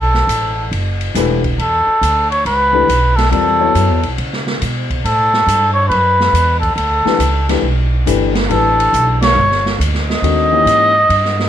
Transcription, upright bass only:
0.00 0.27 B1 medium
0.27 0.70 A1 medium
0.71 1.14 F#1 medium
1.15 1.57 E1 medium
1.58 1.85 E2 medium
1.87 muted upright bass stroke soft
2.01 2.43 D2 medium
2.45 2.87 C#2 medium
2.88 3.30 B1 medium
3.32 3.73 E2 medium
3.75 3.90 F#2 medium
3.90 4.03 E2 medium
4.03 4.17 B1 medium
4.18 4.60 C#3 medium
4.62 5.03 B2 medium
5.04 5.46 A2 medium
5.47 5.89 G2 medium
5.90 6.32 F#2 medium
6.33 6.75 E2 medium
6.76 7.03 D2 medium
7.05 muted upright bass stroke soft
7.19 7.61 C#2 medium
7.62 8.05 B1 medium
8.06 8.48 G1 medium
8.50 8.92 A1 medium
8.93 9.35 B1 medium
9.35 9.78 G1 medium
9.79 10.21 D2 medium
10.22 10.64 D#2 medium
10.65 11.08 G#2 medium
11.09 11.48 G2 medium

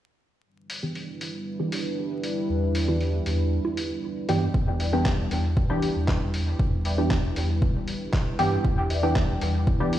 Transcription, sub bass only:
2.49 3.21 E2 medium
3.26 3.60 E2 medium
4.29 4.48 G2 medium
4.54 5.26 E2 loud
5.31 5.65 E2 loud
5.96 6.55 E2 medium
6.59 7.31 E2 loud
7.36 7.70 E2 loud
8.39 8.58 G2 medium
8.65 9.37 E2 medium
9.42 9.75 E2 medium

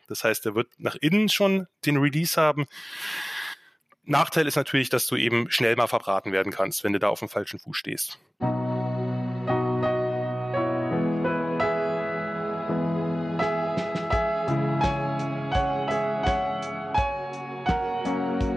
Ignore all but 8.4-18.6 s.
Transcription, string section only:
8.40 10.89 B2 medium
8.40 10.88 F#3 medium
8.40 14.08 B3 medium
8.40 10.88 F#4 medium
10.92 16.94 E3 medium
10.92 14.10 G#3 medium
10.92 16.94 G#4 medium
14.13 16.95 G#3 medium
14.13 16.95 C#4 medium
16.98 18.56 C#3 medium
16.98 18.56 F#3 medium
16.98 18.56 A#3 medium
16.98 18.56 F#4 medium

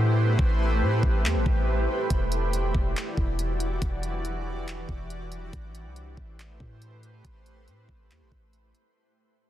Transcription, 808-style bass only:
0.00 0.36 A2 loud
0.39 0.83 A1 loud
0.82 1.02 A2 loud
1.03 1.26 A1 loud
1.25 1.37 E2 loud
1.35 1.45 A1 loud
1.46 1.87 A1 loud
2.10 2.72 E1 loud
2.75 2.95 E1 loud
3.17 3.79 E1 loud
3.82 4.85 E1 loud
4.89 5.51 E1 loud
5.53 5.87 A1 loud
5.85 6.16 C2 loud
6.17 6.59 A1 loud
6.60 7.22 A2 loud
7.25 7.69 A1 loud
7.68 7.88 A2 loud
7.89 8.12 A1 loud
8.10 8.23 E2 medium
8.21 8.31 A1 loud
8.32 8.73 A1 loud

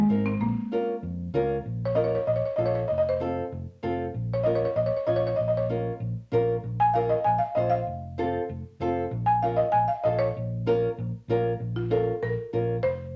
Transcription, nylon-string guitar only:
0.09 0.31 C4 medium
0.09 0.31 D#4 medium
0.09 0.31 A#4 medium
0.72 0.94 C#4 medium
0.72 0.94 F4 medium
0.72 0.94 A#4 medium
1.34 1.56 C#4 medium
1.34 1.56 F4 medium
1.34 1.56 A#4 loud
1.95 2.17 C#4 medium
1.95 2.18 F4 medium
1.95 2.18 A#4 medium
2.58 2.80 C#4 medium
2.58 2.80 F4 medium
2.58 2.80 A4 medium
3.20 3.42 C4 medium
3.20 3.43 F4 medium
3.20 3.43 A4 medium
3.83 4.05 C4 medium
3.83 4.05 F4 medium
3.83 4.05 A4 medium
4.45 4.67 C#4 medium
4.45 4.67 F4 medium
4.45 4.67 A#4 medium
5.07 5.29 C#4 medium
5.07 5.29 F4 medium
5.07 5.29 C#5 medium
5.69 5.91 C#4 medium
5.69 5.92 F4 medium
5.69 5.92 A#4 medium
6.32 6.54 C#4 medium
6.32 6.54 F4 medium
6.32 6.54 A#4 loud
6.95 7.16 C#4 medium
6.95 7.16 F4 medium
6.95 7.17 A#4 medium
7.56 7.78 C#4 medium
7.56 7.78 F4 medium
7.56 7.79 C5 medium
8.18 8.40 C4 loud
8.18 8.40 F4 medium
8.18 8.41 A4 loud
8.81 9.02 C4 medium
8.81 9.03 F4 medium
8.81 9.03 A4 medium
9.43 9.64 C#4 medium
9.43 9.65 F4 medium
9.43 9.65 A#4 medium
10.05 10.27 C#4 medium
10.05 10.27 F4 medium
10.05 10.27 A4 medium
10.66 10.88 C#4 loud
10.66 10.89 F4 medium
10.66 10.89 A#4 loud
11.29 11.51 C#4 loud
11.29 11.51 F4 medium
11.29 11.51 A#4 loud
11.90 12.12 C#4 medium
11.90 12.13 F4 medium
11.90 12.13 A#4 medium
12.53 12.75 C#4 medium
12.53 12.75 F4 medium
12.53 12.75 A#4 medium

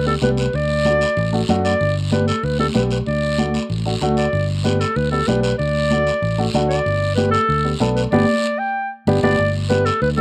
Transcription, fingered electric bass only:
0.00 0.16 D2 medium
0.22 0.47 C2 medium
0.54 1.04 D2 medium
1.17 1.42 A1 medium
1.49 1.74 F#2 medium
1.81 2.31 G1 medium
2.43 2.69 D2 medium
2.75 3.00 B1 medium
3.07 3.57 D2 medium
3.70 3.95 A1 medium
4.01 4.27 D2 medium
4.33 4.83 G1 loud
4.96 5.21 D2 medium
5.28 5.53 B1 medium
5.59 6.10 D2 medium
6.22 6.48 A1 medium
6.54 6.79 D2 medium
6.86 7.36 G1 medium
7.49 7.74 D2 medium
7.80 8.06 B1 medium
8.12 8.24 G1 medium
9.07 9.19 G1 medium
9.23 9.35 G1 medium
9.39 9.89 G1 medium
10.02 10.20 D2 loud

